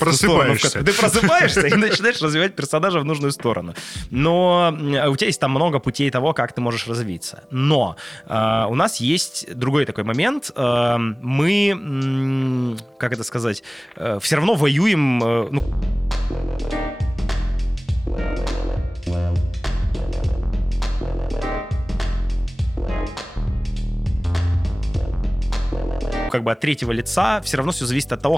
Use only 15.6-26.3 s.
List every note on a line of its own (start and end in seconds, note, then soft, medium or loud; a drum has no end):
15.72 16.27 F1 loud
15.82 snare soft
16.12 clap loud
16.12 closed hi-hat medium
16.30 16.57 F1 medium
16.59 16.86 D#1 loud
16.59 closed hi-hat medium
16.71 16.89 A#3 loud
16.71 16.89 D4 medium
16.71 16.89 D#4 medium
16.71 16.89 G4 loud
16.71 closed hi-hat medium
17.00 kick loud
17.00 closed hi-hat soft
17.18 17.75 F1 medium
17.18 snare soft
17.18 closed hi-hat medium
17.30 clap loud
17.30 closed hi-hat medium
17.59 closed hi-hat medium
17.77 closed hi-hat medium
17.89 kick loud
17.89 closed hi-hat medium
18.07 18.33 F1 loud
18.18 18.36 A#3 medium
18.18 18.36 D4 medium
18.18 18.36 D#4 medium
18.18 18.36 A#4 medium
18.18 snare soft
18.36 18.75 F1 loud
18.36 closed hi-hat medium
18.48 clap loud
18.48 closed hi-hat medium
18.77 kick medium
18.95 closed hi-hat soft
19.03 closed hi-hat soft
19.06 19.34 F2 loud
19.06 closed hi-hat medium
19.12 closed hi-hat soft
19.36 kick loud
19.36 closed hi-hat soft
19.54 closed hi-hat medium
19.65 19.93 F1 loud
19.65 clap loud
19.65 closed hi-hat medium
19.83 kick medium
19.95 20.22 F1 loud
19.95 snare soft
19.95 closed hi-hat medium
20.13 closed hi-hat medium
20.24 20.39 F1 loud
20.24 kick loud
20.24 closed hi-hat medium
20.42 20.98 F1 loud
20.53 snare soft
20.72 closed hi-hat medium
20.83 clap loud
20.83 closed hi-hat medium
21.01 21.28 F1 loud
21.30 21.57 D#1 loud
21.30 closed hi-hat medium
21.42 21.59 G#3 loud
21.42 21.59 C4 medium
21.42 21.59 D#4 medium
21.42 21.59 G4 loud
21.42 closed hi-hat medium
21.71 kick loud
21.71 closed hi-hat soft
21.89 22.45 F1 loud
21.89 snare soft
21.89 closed hi-hat soft
22.00 clap loud
22.00 closed hi-hat medium
22.30 closed hi-hat medium
22.48 closed hi-hat medium
22.59 kick loud
22.59 closed hi-hat medium
22.77 23.04 F1 loud
22.88 23.06 G#3 medium
22.88 23.06 C4 medium
22.88 23.06 D#4 medium
22.88 23.06 G#4 medium
22.88 snare soft
23.07 closed hi-hat medium
23.18 clap loud
23.18 closed hi-hat medium
23.36 24.22 D#1 loud
23.47 kick medium
23.65 closed hi-hat medium
23.76 closed hi-hat medium
24.06 kick loud
24.06 closed hi-hat soft
24.24 24.63 F2 medium
24.24 closed hi-hat soft
24.35 clap loud
24.35 closed hi-hat medium
24.54 kick medium
24.65 24.93 G#1 loud
24.65 snare soft
24.65 closed hi-hat soft
24.83 closed hi-hat medium
24.94 25.10 F1 loud
24.94 kick loud
24.94 closed hi-hat medium
25.13 25.69 F1 loud
25.24 snare soft
25.42 closed hi-hat soft
25.53 clap loud
25.53 closed hi-hat medium
25.72 25.98 F1 medium
26.01 26.28 D#1 loud
26.01 closed hi-hat medium
26.12 26.29 A#3 loud
26.12 26.29 D4 medium
26.12 26.29 D#4 medium
26.12 26.29 G4 loud
26.12 closed hi-hat medium